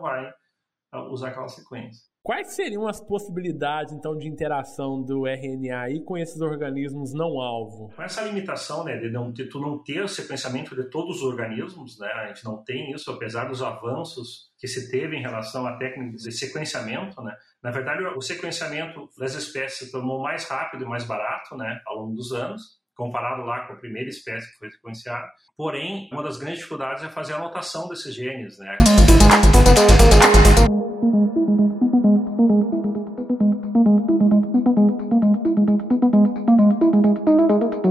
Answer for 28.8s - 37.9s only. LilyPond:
<<
  \new Staff \with { instrumentName = "Analog synth lead" } { \clef bass \time 4/4 \key gis \minor \tempo 4 = 132 gis16 r16 e'16 gis16 gis16 r16 b16 b16 gis16 r16 ais16 gis16 gis16 gis16 gis16 ais16 | gis16 r8 ais16 gis16 r16 e'16 gis16 gis16 r16 b16 b16 gis16 r8 ais16 | gis16 r16 e'16 gis16 gis16 r16 b16 b16 gis16 r8 ais16 gis16 r16 e'16 gis16 | gis16 r16 b16 b16 gis16 r8 ais16 gis16 r16 e'16 gis16 gis16 r16 b16 b16 |
gis16 r8 ais16 gis16 r16 e'16 gis16 gis16 r16 dis'16 e'16 gis16 ais16 r16 fis16 | }
  \new Staff \with { instrumentName = "Analog synth bass" } { \clef bass \time 4/4 \key gis \minor r16 gis,,16 gis,,16 gis,,16 r16 gis,,16 gis,,16 fis,,16 r16 gis,,16 gis,,16 gis,,16 r16 gis,,16 gis,,16 gis,,16 | r1 | r1 | r1 |
r1 | }
  \new DrumStaff \with { instrumentName = "Drums" } \drummode { \time 4/4 <hh hho tamb>16 <hh tamb>16 <hho cymr>16 <hh sn tamb>16 <hc hh cymr sn tamb>16 <hh tamb>16 <hho cymr sn>16 <hh sn tamb>16 <hh cymr sn tamb>16 <hh cymr sn tamb>16 <hho cymr sn>16 <hh cymr sn tamb>16 <hc hh cymr tamb>16 <hh sn tamb>16 <hho cymr sn>16 <hh tamb>16 | hh16 hh16 tamb16 <hh tamb>16 <hh tamb>16 <hh tamb>16 <hh tamb>16 <hh tamb>16 <hh tamb>16 <hh tamb>16 <hh tamb>16 <hh tamb>16 <hh tamb>16 <hh tamb>16 <hh tamb>16 <hh tamb>16 | <hh tamb>16 <hh tamb>16 tamb16 <hh tamb>16 <hh tamb>16 <hh tamb>16 <hh tamb>16 <hh tamb>16 <hh tamb>16 <hh tamb>16 <hh tamb>16 <hh tamb>16 <hh tamb>16 <hh tamb>16 <hh tamb>16 <hh tamb>16 | <hh tamb>16 <hh tamb>16 tamb16 <hh tamb>16 <hh tamb>16 <hh tamb>16 <hh tamb>16 <hh tamb>16 <hh tamb>16 <hh tamb>16 <hh tamb>16 <hh tamb>16 <hh tamb>16 <hh tamb>16 <hh tamb>16 <hh tamb>16 |
<hh tamb>16 <hh tamb>16 tamb16 <hh tamb>16 <hh tamb>16 <hh tamb>16 <hh tamb>16 <hh tamb>16 <hh tamb>16 <hh tamb>16 <hh tamb>16 <hh tamb>16 <hh tamb>16 <hh tamb>16 <hh tamb>16 <hh tamb>16 | }
>>